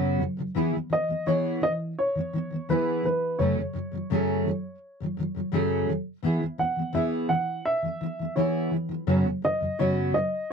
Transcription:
Already playing: F#2 C#3 F#3 B3 C#4 F#4
0.20 F#2 C#3 F#3
0.37 F#2 C#3 F#3
0.55 E3 B3 E4 G#4
0.73 E3 B3
0.90 E3 B3 D#5
1.08 E3 B3
1.26 E3 B3 E4 G#4 C#5
1.61 E3 B3 D#5
1.99 C#5
2.15 E3 B3
2.33 E3 B3
2.51 E3 B3
2.69 E3 B3 E4 G#4 B4
3.04 E3 B3 B4
3.39 F#2 C#3 F#3 A3 C#4 G#4 C#5
3.56 F#2 C#3 F#3
3.73 F#2 C#3 F#3
3.92 F#2 C#3 F#3
4.10 F#2 C#3 F#3 A3 C#4 G#4
4.46 F#2 C#3 F#3
5.00 F#2 C#3 F#3
5.17 F#2 C#3 F#3
5.35 F#2 C#3 F#3
5.52 F#2 C#3 F#3 A3 C#4 G#4
5.87 F#2 C#3 F#3
6.22 E3 B3 E4 G#4
6.40 E3 B3
6.58 E3 B3 F#5
6.76 E3 B3
6.93 E3 B3 E4 G#4 E5
7.29 E3 B3 F#5
7.65 E5
7.82 E3 B3
8.01 E3 B3
8.19 E3 B3
8.36 E3 B3 E4 G#4 C#5
8.71 E3 B3
8.89 E3 B3
9.07 F#2 C#3 F#3 B3 C#4 F#4
9.25 F#2 C#3 F#3
9.42 F#2 C#3 F#3 D#5
9.61 F#2 C#3 F#3
9.79 F#2 C#3 F#3 B3 C#4 F#4 C#5
10.14 F#2 C#3 F#3 D#5

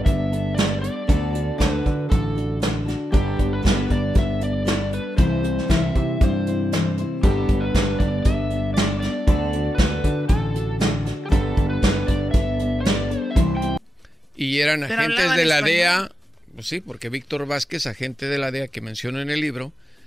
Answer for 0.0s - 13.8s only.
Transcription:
Already playing: G3 B3 D4 A4
0.05 G1 G3 B3 D4 A4 E5, kick, closed hi-hat
0.32 B3 D4 A4, closed hi-hat
0.55 G3 D4 D5, snare, closed hi-hat
0.59 B3 A4
0.81 B3 D4 A4 D5, closed hi-hat
1.07 D2 D3 D4 F#4 A4, kick, closed hi-hat
1.33 D4 F#4 A4, closed hi-hat
1.58 D2 D3 D4 F#4 A4 B4, kick, snare, closed hi-hat
1.83 D3 D4 F#4 A4, kick, closed hi-hat
2.09 A1 D3 D4 F#4 A4, kick, closed hi-hat
2.35 D4 F#4 A4, closed hi-hat
2.60 D3 D4 F#4 A4, snare, closed hi-hat
2.86 D4 F#4 A4, snare, closed hi-hat
3.12 G1 G3 B3 D4 G4 A4, kick, closed hi-hat
3.37 G1 B3 D4 A4, kick, closed hi-hat
3.53 B4
3.62 G1 G3 B3 D4 A4, kick, closed hi-hat
3.66 snare
3.88 G1 B3 D4 A4 D5, kick, closed hi-hat
4.14 G1 G3 B3 D4 A4, kick, closed hi-hat
4.19 E5
4.40 B3 D4 A4 D5, closed hi-hat
4.65 G3 B3 D4 A4, snare, closed hi-hat
4.91 B3 D4 A4 B4, closed hi-hat
5.17 C2 C3 E3 G3 C4 E4 C5, kick, closed hi-hat
5.43 G3 C4 E4 C5, closed hi-hat
5.58 snare
5.68 C2 C3 E3 G3 C4 E4 C5 E5, kick, snare, closed hi-hat
5.95 C3 G3 C4 E4 C5, kick, closed hi-hat
6.21 G2 G3 C4 E4 C5, kick, closed hi-hat
6.47 G3 C4 E4 C5, closed hi-hat
6.72 C3 E3 G3 C4 E4 C5, snare, closed hi-hat
6.97 C4 E4 C5, closed hi-hat
7.02 G3
7.23 G1 G3 B3 D4 G4 A4, kick, closed hi-hat
7.48 G1 A4, kick, closed hi-hat
7.53 B3 D4
7.60 B4
7.74 G1 G3 B3 D4 A4, kick, snare, closed hi-hat
7.98 G1 B3 A4 D5, kick, closed hi-hat
8.03 D4
8.22 G1 E5, kick, closed hi-hat
8.27 G3 B3 D4 A4
8.50 B3 A4, closed hi-hat
8.55 D4
8.74 G3 D5, snare, closed hi-hat
8.78 B3 D4 A4
9.00 D5, snare, closed hi-hat
9.04 B3 D4 A4
9.27 D2 D3 D4 F#4 A4, kick, closed hi-hat
9.53 D4 F#4 A4, closed hi-hat
9.75 D2 B4, kick, closed hi-hat
9.79 D3 D4 F#4 A4, snare
10.04 D3 D4 F#4 A4, kick, closed hi-hat
10.28 A1 D3 D4 F#4 A4, kick, closed hi-hat
10.54 D4 F#4 A4, closed hi-hat
10.79 D3 D4 F#4 A4, snare, closed hi-hat
11.05 D4 F#4 A4, snare, closed hi-hat
11.26 G3 D4 G4
11.30 G1 B3 A4, kick, closed hi-hat
11.55 G1 B3 D4 A4, kick, closed hi-hat
11.70 B4
11.82 G1 G3 B3 D4 A4, kick, snare, closed hi-hat
12.07 G1 B3 D4 A4 D5, kick, closed hi-hat
12.31 G1 G3 D4 E5, kick, closed hi-hat
12.36 B3 A4
12.59 B3 D4 A4, closed hi-hat
12.81 D5
12.85 G3 B3 D4 A4, snare, closed hi-hat
13.10 B3 D4 A4, closed hi-hat
13.31 E5
13.36 C2 C3 E3 G3 C4 E4 C5, kick, closed hi-hat
13.57 G5
13.62 G3 C4 E4 C5, closed hi-hat

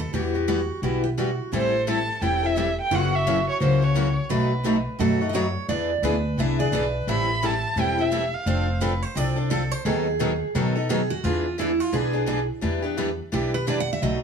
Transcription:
0.00 A4
0.14 E2 E3 G3 B3 F#4 G4
0.34 G3 B3 F#4
0.48 E3 G3 B3 F#4
0.82 B1 E3 G3 B3 E4 F#4
1.04 G4
1.18 E3 G3 B3 F#4
1.53 A1 E3 G3 C4 E4 A4
1.57 C5
1.87 E3 G3 C4 E4 A4 A5
2.22 E1 E3 G3 C4 E4 A4 G5
2.43 C4 E4 A4 E5
2.57 E3 G3 C4 E4 A4
2.81 G5
2.91 F#1 C#3 E3 F#3 A#3 C#4 E4 F#4 A#4
2.95 F#5
3.15 E5
3.27 C#3 E3 F#3 A#3 C#4 E4 F#4 A#4
3.50 C#5
3.60 C#2 C#3 E3 F#3 A#3 C#4 E4 F#4 A#4 C5
3.82 A#3 C#4 F#4 C#5
3.95 C#3 E3 F#3 A#3 C#4 E4 F#4 A#4
4.30 B1 B2 F#3 A3 D#4 F#4 B4
4.65 B2 F#3 A3 D#4 F#4 B4
4.99 F#2 B2 F#3 A3 D#4 F#4 A4 B4
5.21 A3 D#4 F#4
5.29 D#5
5.34 B2 F#3 A3 D#4 F#4 B4 C#5
5.69 E2 E3 B3 D4 G#4 B4 D5
6.02 D2 E3 B3 D4 G#4 B4
6.37 C2 E3 B3 D4 G#4 B4 E5
6.59 B3 D4 G#4 D5
6.72 B1 E3 B3 D4 G#4 B4
7.07 A1 E3 G3 C4 E4 A4 E5 B5
7.42 E3 G3 C4 E4 A4 A5
7.76 E1 E3 G3 C4 E4 A4
7.81 G5
7.98 C4 E4 A4 E5
8.12 E3 G3 C4 E4 A4
8.34 F5
8.46 F1 F3 C4 D4 A4 C5
8.81 F3 C4 D4 A4 B4
9.02 C5
9.16 C2 F3 C4 D4 A4 D5
9.36 C4 D4 A4
9.50 F3 C4 D4 A4
9.71 C5
9.85 D#2 D#3 F#3 B3 D#4 G#4 A4
10.20 D#3 F#3 B3 D#4 A4
10.55 B2 D#3 F#3 B3 D#4 A4
10.76 B3 D#4 A4
10.89 D#3 F#3 B3 D#4 G#4 A4
11.10 F#4
11.24 E2 E3 B3 D4 F4 G#4 B4
11.58 E3 B3 D4 E4 G#4 B4
11.80 F4
11.92 B1 E3 B3 D4 G#4 B4
12.13 B3 D4 G#4
12.26 E3 B3 D4 G#4 B4
12.61 E2 E3 G3 B3 D4 E4 G4 B4
12.82 B3 D4 G4
12.97 E3 G3 B3 D4 E4 G4 B4
13.32 B1 E3 G3 B3 D4 E4 G4 B4
13.54 B4
13.67 E3 G3 B3 D4 E4 G4 B4 D5
13.80 F#5
13.93 E5
14.02 B1 B2 F#3 A3 D#4 F#4 B4 D#5

